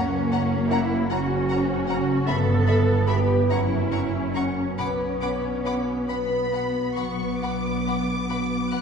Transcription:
Already playing: double bass section F#1, harp F#2 C#4, viola section A#3, cello section C#4
0.32 harp C#4, violin section F#5 A#5
0.71 cello section E4, harp F#4, violin section F#5 A#5
1.10 double bass section F#1, viola section C#4, cello section F#4, harp A#4, violin section F#5 A#5
1.49 harp F#4, violin section F#5 A#5
1.89 harp C#3, violin section F#5 A#5
2.28 double bass section G1, harp G2, viola section B3, cello section A4, violin section E5 B5
2.67 harp B3, violin section E5 B5
3.07 harp E4 B4, cello section G4, violin section E5 B5
3.50 double bass section F#1, harp F#2, viola section C#4, cello section E4, violin section F#5 A#5 C#6
3.92 harp C#4, violin section F#5 A#5 C#6
4.35 cello section C#4, harp F#4 A#4, violin section F#5 A#5 C#6
4.78 double bass section B1, harp B2, viola section B3, cello section C#4, violin section F#5 B5 D6
5.21 harp D4, violin section F#5 B5 D6
5.65 harp F#4, violin section F#5 B5 D6
6.08 double bass section B1, cello section B3, harp B4, violin section F#5 B5
6.52 harp F#4, violin section F#5 B5
6.95 harp F#3, violin section F#5 B5 C#6
7.41 double bass section B1, harp D4, violin section F#5 B5 D6
7.86 harp F#3, violin section F#5 B5
8.29 harp F#4, violin section F#5 B5
8.71 double bass section B1, harp B4, violin section F#5 B5 F#6

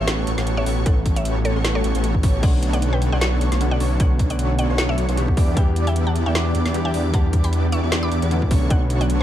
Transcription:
Already playing: ambient pad G3 A3 C#4
0.00 detuned saw bass A1, supersaw synth B3 F#4 G4 A4 C#5, synth pluck C#5 E5, digital synth lead C#5
0.08 snare, closed hi-hat
0.27 detuned saw bass A1, supersaw synth B3 F#4 G4 A4 C#5, digital synth lead C#5, closed hi-hat
0.38 detuned saw bass A1, supersaw synth B3 F#4 G4 A4 C#5, digital synth lead C#5, snare, closed hi-hat
0.47 closed hi-hat
0.57 synth pluck C#5 E5
0.66 detuned saw bass A1, supersaw synth B3 F#4 G4 A4 C#5, digital synth lead C#5, open hi-hat
0.86 detuned saw bass A1, supersaw synth B3 F#4 G4 A4 C#5, synth pluck A4 F#5, digital synth lead C#5, kick, closed hi-hat
1.06 kick, closed hi-hat
1.16 synth pluck C#5 E5, closed hi-hat
1.25 closed hi-hat
1.45 synth pluck A4 C#5, closed hi-hat
1.56 detuned saw bass A1, supersaw synth B3 F#4 G4 A4 C#5, digital synth lead C#5
1.65 snare, closed hi-hat
1.75 synth pluck A4 C#5
1.84 detuned saw bass A1, supersaw synth B3 F#4 G4 A4 C#5, digital synth lead C#5, closed hi-hat
1.95 detuned saw bass A1, supersaw synth B3 F#4 G4 A4 C#5, digital synth lead C#5, closed hi-hat
2.04 closed hi-hat
2.15 kick
2.23 detuned saw bass A1, supersaw synth B3 F#4 G4 A4 C#5, digital synth lead C#5, kick, open hi-hat
2.41 detuned saw bass B1, felt piano D3 A3 B3 C#5, ambient pad D3 B3, digital synth lead C#5, synth pluck D5 F#5, kick, closed hi-hat, crash
2.45 felt piano F#4
2.63 closed hi-hat
2.73 synth pluck D5 F#5, closed hi-hat
2.82 closed hi-hat
2.93 synth pluck B4 G5
3.02 closed hi-hat
3.12 detuned saw bass B1, supersaw synth B3 D4 F#4 A4 C#5, digital synth lead C#5, synth pluck D5 F#5
3.21 snare, closed hi-hat
3.41 detuned saw bass B1, supersaw synth B3 D4 F#4 A4 C#5, digital synth lead C#5, closed hi-hat
3.52 detuned saw bass B1, supersaw synth B3 D4 F#4 A4 C#5, digital synth lead C#5, snare, closed hi-hat
3.60 felt piano D3 A3 B3 C#4 F#4, closed hi-hat
3.71 synth pluck D5 F#5
3.80 detuned saw bass B1, supersaw synth B3 D4 F#4 A4 C#5, digital synth lead C#5, open hi-hat
3.98 detuned saw bass B1, felt piano D3 A3 B3 F#4 C#5, supersaw synth B3 D4 F#4 A4 C#5, digital synth lead C#5, synth pluck D5 F#5, kick, closed hi-hat
4.19 kick, closed hi-hat
4.30 synth pluck D5 F#5, closed hi-hat
4.39 closed hi-hat
4.59 synth pluck D5 F#5, closed hi-hat
4.70 detuned saw bass B1, supersaw synth B3 D4 F#4 A4 C#5, digital synth lead C#5
4.78 snare, closed hi-hat
4.89 synth pluck C#5 E5
4.98 detuned saw bass B1, supersaw synth B3 D4 F#4 A4 C#5, digital synth lead C#5, closed hi-hat
5.09 detuned saw bass B1, supersaw synth B3 D4 F#4 A4 C#5, digital synth lead C#5, closed hi-hat
5.17 felt piano E3 G3 B3 D4 G4, closed hi-hat
5.28 kick
5.37 detuned saw bass E2, ambient pad E3 B3 D4 G4, supersaw synth B3 D4 E4 G4 D5, digital synth lead D5, kick, open hi-hat
5.55 detuned saw bass E2, felt piano E3 G3 B3 D4 G4, digital synth lead D5, synth pluck E5 G5, kick, closed hi-hat
5.76 closed hi-hat
5.87 synth pluck E5 G5, closed hi-hat
5.96 closed hi-hat
6.07 synth pluck F#5 A5
6.16 closed hi-hat
6.26 detuned saw bass E2, supersaw synth B3 D4 E4 G4 D5, digital synth lead D5, synth pluck E5 G5
6.35 snare, closed hi-hat
6.55 detuned saw bass E2, supersaw synth B3 D4 E4 G4 D5, digital synth lead D5, closed hi-hat
6.66 detuned saw bass E2, supersaw synth B3 D4 E4 G4 D5, digital synth lead D5, snare, closed hi-hat
6.73 felt piano E3 G3 B3 D4 G4, closed hi-hat
6.85 synth pluck E5 G5
6.94 detuned saw bass E2, supersaw synth B3 D4 E4 G4 D5, digital synth lead D5, open hi-hat
7.12 detuned saw bass E2, felt piano E3 G3 B3 D4 G4, supersaw synth B3 D4 E4 G4 D5, digital synth lead D5, synth pluck F#5 A5, kick, closed hi-hat
7.33 kick, closed hi-hat
7.44 synth pluck G5 B5, closed hi-hat
7.53 closed hi-hat
7.72 synth pluck E5 C#6, closed hi-hat
7.83 detuned saw bass E2, supersaw synth B3 D4 E4 G4 D5, digital synth lead D5
7.92 snare, closed hi-hat
8.03 synth pluck B5 D6
8.12 detuned saw bass E2, supersaw synth B3 D4 E4 G4 D5, digital synth lead D5, closed hi-hat
8.22 detuned saw bass E2, supersaw synth B3 D4 E4 G4 D5, digital synth lead D5, closed hi-hat
8.30 felt piano D3 A3 B3 C#4 F#4, closed hi-hat
8.42 kick
8.51 detuned saw bass B1, ambient pad D3 A3, supersaw synth B3 D4 F#4 A4 C#5, digital synth lead C#5, kick, open hi-hat
8.68 detuned saw bass B1, felt piano D3 A3 B3 F#4 C#5, supersaw synth B3 F#4, digital synth lead C#5, synth pluck D5 F#5, kick, closed hi-hat
8.90 closed hi-hat
9.01 synth pluck D5 F#5, closed hi-hat
9.10 closed hi-hat

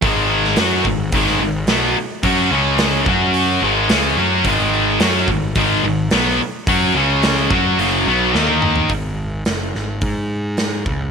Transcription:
0.02 picked electric bass G#1, distorted electric guitar G#2 D#3 G#3, kick, open hi-hat
0.45 snare
0.56 picked electric bass F#2, distorted electric guitar F#3 C#4 F#4, snare, open hi-hat
0.85 picked electric bass G#1, distorted electric guitar G#2 D#3, kick
1.12 picked electric bass G#1, distorted electric guitar G#2 D#3 G#3, kick, open hi-hat
1.26 snare
1.38 picked electric bass G#1, distorted electric guitar G#2 D#3
1.67 picked electric bass B1, distorted electric guitar B2 F#3 B3, snare, open hi-hat
1.96 muted picked electric bass stroke, muted overdriven electric guitar stroke, muted distorted electric guitar stroke
2.23 picked electric bass F#2, distorted electric guitar F#3 C#4 F#4, kick, open hi-hat
2.51 picked electric bass C#2, distorted electric guitar C#3 G#3 C#4
2.78 snare, open hi-hat
3.06 picked electric bass F#2, distorted electric guitar F#3 C#4 F#4, kick
3.34 open hi-hat
3.62 picked electric bass G#1, distorted electric guitar G#2 D#3 G#3
3.89 picked electric bass C#2, distorted electric guitar C#3 G#3 C#4, snare, open hi-hat
4.17 picked electric bass F#2, distorted electric guitar F#3 C#4 F#4
4.44 picked electric bass G#1, distorted electric guitar G#2 D#3 G#3, kick, open hi-hat
5.00 picked electric bass F#2, distorted electric guitar F#3 C#4 F#4, snare, open hi-hat
5.28 picked electric bass G#1, distorted electric guitar G#2 D#3, kick
5.55 picked electric bass G#1, distorted electric guitar G#2 D#3 G#3, kick, open hi-hat
5.83 picked electric bass G#1, distorted electric guitar G#2 D#3
6.11 picked electric bass B1, distorted electric guitar B2 F#3 B3, snare, open hi-hat
6.39 muted picked electric bass stroke, muted distorted electric guitar stroke, muted overdriven electric guitar stroke
6.67 picked electric bass F#2, distorted electric guitar F#3 C#4 F#4, kick, open hi-hat
6.95 picked electric bass C#2, distorted electric guitar C#3 G#3 C#4
7.23 snare, open hi-hat
7.50 picked electric bass F#2, distorted electric guitar F#3 C#4 F#4, kick
7.79 picked electric bass F#1, distorted electric guitar F#2 C#3 F#3, open hi-hat
8.06 picked electric bass B1, distorted electric guitar B2 F#3 B3
8.34 picked electric bass D#2, distorted electric guitar D#3 A#3 D#4, snare
8.49 high tom
8.62 mid tom
8.75 floor tom
8.89 picked electric bass G#1, kick, open hi-hat
9.45 picked electric bass F#1, snare, open hi-hat
9.75 picked electric bass G#1, snare
10.01 picked electric bass G#2, kick, open hi-hat
10.57 snare, open hi-hat
10.85 picked electric bass C#2, kick

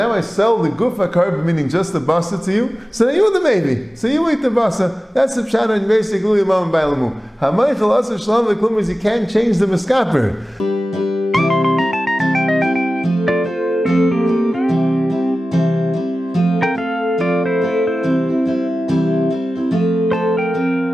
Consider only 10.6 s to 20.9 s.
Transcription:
Already playing: steel-string acoustic guitar G3 D4 G4 B4
10.93 steel-string acoustic guitar G3 D4 G4 B4
11.34 steel-string acoustic guitar C3 E3 G3 C4 E4 C5, pedal steel guitar D6
11.50 pedal steel guitar C6
11.64 pedal steel guitar C6
11.78 steel-string acoustic guitar G3 C4 E4 C5, pedal steel guitar A#5
11.93 pedal steel guitar A5
12.07 pedal steel guitar A#5
12.19 steel-string acoustic guitar C3 E3 G3 C4 E4 C5, pedal steel guitar A5
12.35 pedal steel guitar G5
12.48 pedal steel guitar D#5
12.61 steel-string acoustic guitar G3 C4 E4 C5, pedal steel guitar G5
12.76 pedal steel guitar G5
13.03 steel-string acoustic guitar F3 A3 C4 F4 A4
13.28 pedal steel guitar F4 D5
13.44 steel-string acoustic guitar A3 C4 F4 A4, pedal steel guitar F4 C5
13.85 steel-string acoustic guitar F3 A3 C4 F4 A4, pedal steel guitar C4 A4
14.11 pedal steel guitar A#3 G4
14.26 steel-string acoustic guitar A3 C4 F4 A4
14.52 pedal steel guitar C4 G4, steel-string acoustic guitar C4 F4 A4
14.68 steel-string acoustic guitar C3 E3 G3 C4 E4 C5
15.10 steel-string acoustic guitar G3 C4 E4 C5
15.51 steel-string acoustic guitar C3 E3 G3 C4 E4 C5
15.93 steel-string acoustic guitar G3 C4 E4 C5
16.34 steel-string acoustic guitar F3 A3 C4 F4 A4
16.59 steel-string acoustic guitar C4 F4 A4, pedal steel guitar A#4 G5
16.75 steel-string acoustic guitar A3 C4 F4 A4, pedal steel guitar A4 F5
17.18 steel-string acoustic guitar F3 A3 C4 F4 A4, pedal steel guitar F4 D5
17.46 pedal steel guitar E4 C5
17.61 steel-string acoustic guitar A3 C4 F4 A4
17.87 pedal steel guitar E4 C5
18.03 steel-string acoustic guitar C3 E3 G3 C4 E4 C5
18.28 steel-string acoustic guitar G3 C4 E4 C5
18.46 steel-string acoustic guitar G3 C4 E4 C5
18.88 steel-string acoustic guitar C3 E3 G3 C4 E4 C5
19.30 steel-string acoustic guitar G3 C4 E4 C5
19.55 steel-string acoustic guitar G3 C4 E4 C5
19.71 steel-string acoustic guitar F3 A3 C4 F4 A4
20.11 steel-string acoustic guitar A3 C4 F4 A4, pedal steel guitar C5 A5
20.37 pedal steel guitar A#4 G5
20.54 steel-string acoustic guitar F3 C4 F4

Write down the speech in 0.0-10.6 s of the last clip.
Now I sell the gufa karb, meaning just the basa to you. So now you're the maybe. So you eat the basa. That's the pshat on basically imam bailamu. Hamaychal asr shalom the is you can't change the miskaper,